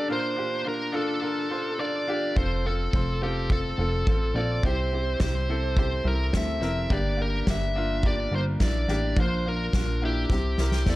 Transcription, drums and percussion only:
2.37 kick medium
2.93 kick medium
3.50 kick medium
4.07 kick medium
4.63 kick loud
5.20 kick medium
5.20 snare loud
5.77 kick loud
6.33 kick medium
6.33 snare medium
6.62 snare soft
6.90 kick loud
7.47 kick medium
7.47 snare loud
8.03 kick loud
8.60 kick medium
8.60 snare medium
8.88 snare soft
9.17 kick loud
9.73 kick medium
9.73 snare medium
10.30 kick loud
10.30 snare soft
10.58 snare medium
10.72 snare soft
10.86 kick medium
10.86 snare medium

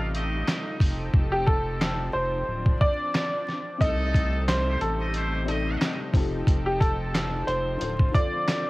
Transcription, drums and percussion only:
0.15 closed hi-hat medium
0.48 snare loud
0.48 clap medium
0.48 closed hi-hat medium
0.80 kick loud
0.80 open hi-hat medium
1.14 kick loud
1.48 kick loud
1.81 snare loud
1.81 clap medium
2.66 kick medium
2.81 kick loud
3.15 snare loud
3.15 clap medium
3.48 snare soft
3.81 kick loud
3.81 closed hi-hat medium
4.14 kick loud
4.14 closed hi-hat medium
4.48 snare loud
4.48 clap medium
4.48 closed hi-hat loud
4.81 closed hi-hat medium
5.14 closed hi-hat medium
5.48 closed hi-hat medium
5.82 snare loud
5.82 clap medium
5.82 closed hi-hat loud
6.14 kick loud
6.14 open hi-hat medium
6.47 kick loud
6.47 closed hi-hat loud
6.81 kick loud
6.81 closed hi-hat medium
7.15 snare loud
7.15 clap medium
7.15 closed hi-hat loud
7.48 closed hi-hat medium
7.81 closed hi-hat loud
7.99 kick medium
8.14 kick loud
8.14 closed hi-hat medium
8.48 snare loud
8.48 clap medium
8.48 closed hi-hat medium

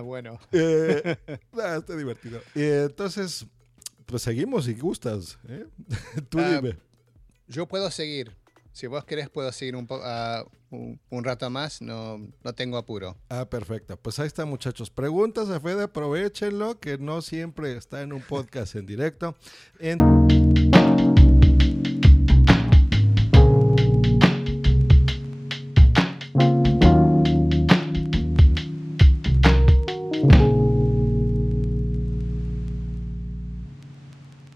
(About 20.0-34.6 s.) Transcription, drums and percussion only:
20.30 closed hi-hat medium
20.56 closed hi-hat soft
20.73 snare loud
20.73 clap medium
20.73 closed hi-hat medium
20.98 closed hi-hat soft
21.17 kick medium
21.17 closed hi-hat medium
21.42 kick medium
21.42 closed hi-hat soft
21.60 closed hi-hat medium
21.85 closed hi-hat soft
22.03 kick loud
22.03 closed hi-hat medium
22.28 closed hi-hat soft
22.47 snare loud
22.47 clap medium
22.47 closed hi-hat medium
22.72 kick medium
22.72 closed hi-hat soft
22.92 closed hi-hat medium
23.17 closed hi-hat soft
23.34 kick loud
23.34 closed hi-hat medium
23.78 closed hi-hat medium
24.04 closed hi-hat soft
24.21 snare loud
24.21 clap medium
24.21 closed hi-hat medium
24.46 closed hi-hat soft
24.64 closed hi-hat medium
24.90 kick medium
24.90 closed hi-hat soft
25.08 closed hi-hat medium
25.51 closed hi-hat medium
25.76 kick medium
25.76 closed hi-hat soft
25.95 snare medium
25.95 clap medium
25.95 closed hi-hat medium
26.21 closed hi-hat soft
26.40 closed hi-hat medium
26.65 closed hi-hat soft
26.82 closed hi-hat medium
27.25 closed hi-hat medium
27.51 closed hi-hat soft
27.69 snare loud
27.69 clap medium
27.69 closed hi-hat medium
27.95 closed hi-hat soft
28.13 closed hi-hat medium
28.39 kick medium
28.39 closed hi-hat soft
28.57 closed hi-hat medium
28.99 kick medium
28.99 closed hi-hat medium
29.24 closed hi-hat soft
29.43 snare medium
29.43 clap medium
29.43 closed hi-hat medium
29.68 kick medium
29.68 closed hi-hat soft
29.88 closed hi-hat medium
30.13 closed hi-hat soft
30.30 kick loud
30.30 snare loud

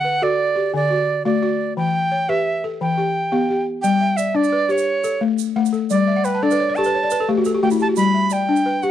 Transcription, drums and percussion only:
3.84 shaker medium
4.18 shaker medium
4.44 shaker soft
4.70 shaker soft
4.78 shaker medium
5.04 shaker medium
5.38 shaker medium
5.65 shaker medium
5.73 shaker soft
5.90 shaker medium
6.24 shaker medium
6.51 shaker soft
6.76 shaker soft
6.84 shaker soft
7.10 shaker medium
7.45 shaker medium
7.70 shaker soft
7.79 shaker soft
7.96 shaker medium
8.30 shaker medium
8.56 shaker soft
8.82 shaker soft

